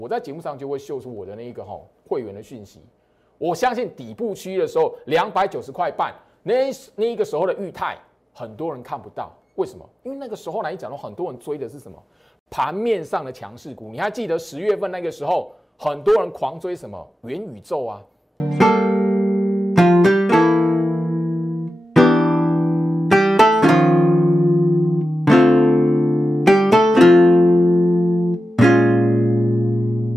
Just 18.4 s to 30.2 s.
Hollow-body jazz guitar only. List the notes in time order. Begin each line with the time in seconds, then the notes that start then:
Already playing: D3 A#3 C4
18.60 G3 A#3 A4
19.78 F3 F4
20.04 G3 G4
20.29 E3 A#3 A4
20.33 E4
21.96 E3 B3 D4 G4
23.11 G3 G4
23.39 A3 A4
23.62 D#3 G3 C#4 F4
23.69 F3 F4
25.27 D3 A3 C4
25.33 F4
26.47 G3 G4
26.72 A3 A4
26.95 A3 C4 F4
27.01 F3 F4
28.59 A#2 G#3 C#4
28.64 F4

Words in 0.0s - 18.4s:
我在节目上就会秀出我的那一个哈会员的讯息。我相信底部区的时候，两百九十块半，那那一个时候的裕泰，很多人看不到。为什么？因为那个时候来讲，很多人追的是什么？盘面上的强势股。你还记得十月份那个时候，很多人狂追什么元宇宙啊？